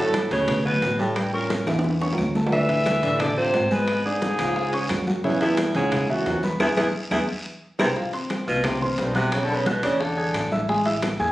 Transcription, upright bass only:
Already playing: G1
0.31 D2
0.82 A1
1.67 E2
2.18 D2
3.03 A1
3.53 G#1
4.39 C#2
4.90 F#2
5.75 C#2
6.26 E2
6.60 E2
6.78 E2
7.11 E2
7.80 C2
8.48 C2
8.98 B1
9.83 E2
10.34 A1
11.20 E2

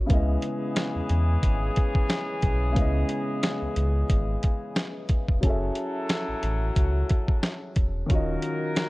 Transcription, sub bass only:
0.10 C#2
0.96 E2
1.10 E2
1.43 G#1
2.43 B1
2.77 C#2
3.62 C#2
3.77 C#2
4.10 G#1
5.29 E1
5.43 F#1
6.29 A1
6.43 A1
6.77 C#2
7.76 E1
8.10 D#1

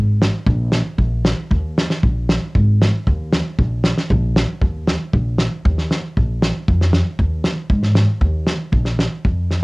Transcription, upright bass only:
Already playing: G#1
0.47 A#1
0.98 A#1
1.51 D#2
2.03 A#1
2.55 G#1
3.07 D#2
3.59 A#1
4.10 A#1
4.61 D#2
5.13 A#1
5.65 D#2
6.17 A#1
6.68 F2
7.19 D#2
7.70 G#2
8.21 D#2
8.72 A#1
9.25 F2

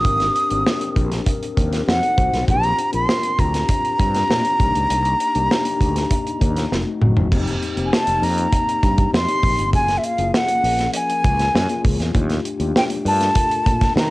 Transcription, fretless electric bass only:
0.05 G#1
0.51 G#1
0.96 A#1
1.57 D#2
1.88 F2
2.18 C2
2.33 B1
2.48 A#1
2.94 A#1
3.39 D2
3.99 G2
4.30 A#2
4.60 C2
4.76 C#2
4.90 C2
5.36 C2
5.81 D2
6.41 D#2
6.72 F1
7.02 F#1
7.16 F#1
7.32 F1
7.77 F1
8.07 F1
8.22 F2
8.83 G2
9.13 F2
9.43 A#1
9.59 G1
9.73 F#1
10.18 F#1
10.64 A#1
11.24 C#2
11.55 F#2
11.85 C#2
11.99 E2
12.15 D#2
12.60 D#2
13.05 G2
13.66 A#2
13.96 D#3

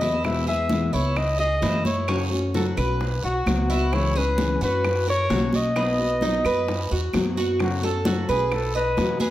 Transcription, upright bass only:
Already playing: E2
0.93 C#2
1.62 F#2
2.77 B1
3.24 B1
3.46 C#2
4.61 F#2
5.30 B1
6.44 F#2
6.91 E2
7.13 F#2
8.29 B1
8.97 E2

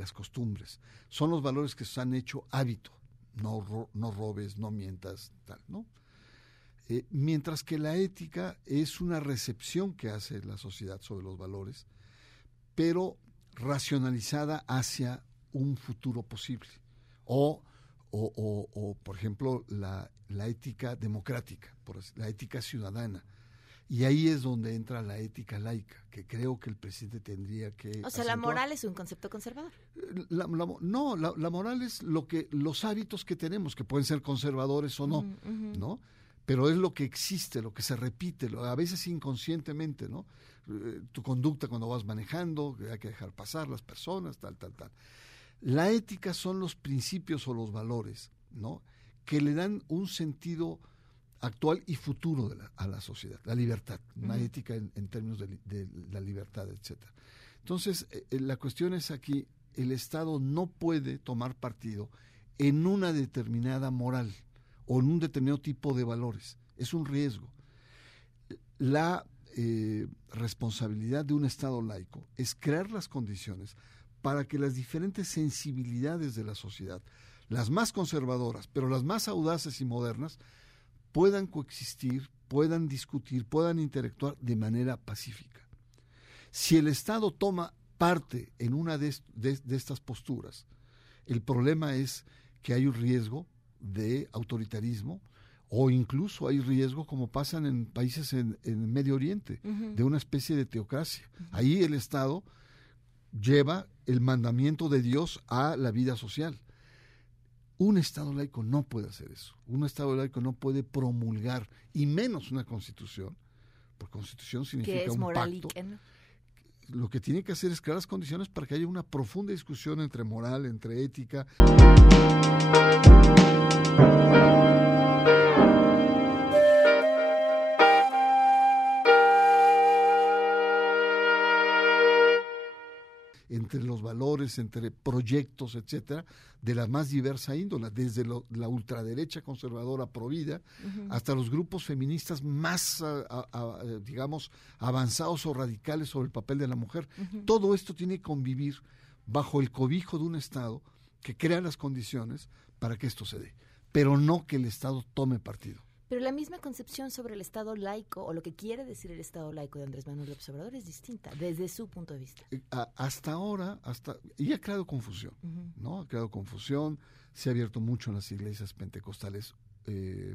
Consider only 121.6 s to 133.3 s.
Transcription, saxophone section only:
121.80 G3 D#4 A#4
122.74 G3 D#4 A#4
124.33 G3 D#4 A#4
125.26 G3 D#4 A#4
126.84 G3 D#4 A#4
127.80 G3 D#4 A#4
129.06 G3 D#4 A#4

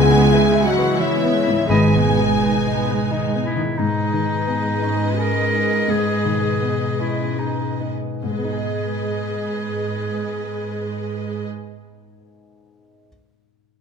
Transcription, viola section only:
Already playing: E4
0.00 G#3
0.16 B3
0.33 G#3
0.49 E3
0.65 C#3
0.82 E3
0.98 G#3
1.15 B3
1.33 G#3
1.49 E3
1.67 D#3 D#4
1.86 G#3
2.04 B3
2.21 G#3
2.38 D#3
2.56 G#3
2.74 B3
2.93 G#3
3.10 D#3
3.27 G#3
3.46 B3
3.62 G#3
3.79 G#3 G#4
8.21 G#3 G#4

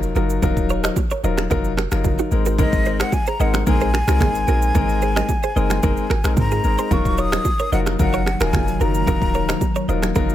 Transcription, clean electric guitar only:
0.16 F#4 A#4
0.43 F#4 A#4
0.70 A#4 C#5
0.84 C5 D#5
1.11 A#4 C#5
1.24 C5 D#5
1.51 F#4 A#4
1.78 F#4 A#4
2.19 D#4 F#4
2.46 F#4 A#4
2.59 D#4 A#4
2.86 G#4 C5
3.01 C5 D#5
3.28 G#4 C5
3.41 C5 D#5
3.81 G#4 C5
4.09 F#4 A#4
4.21 D#4 G#4
4.48 F#4 A#4
4.75 D#4 A#4
5.02 G#4 C5
5.16 C5 D#5
5.44 G#4 C5
5.57 C5 D#5
5.84 D#4 A#4
6.11 F#4 A#4
6.52 F4 G#4
6.79 G#4 C5
6.92 F#4 A#4
7.18 A#4 C#5
7.33 C5 D#5
7.60 A#4 C#5
7.73 C5 D#5
8.14 A#4 C#5
8.41 F#4 A#4
8.54 F4 G#4
8.81 F#4 A#4
9.08 F#4 A#4
9.35 A#4 C#5
9.49 C5 D#5
9.76 A#4 C#5
9.89 C5 D#5
10.16 F#4 A#4

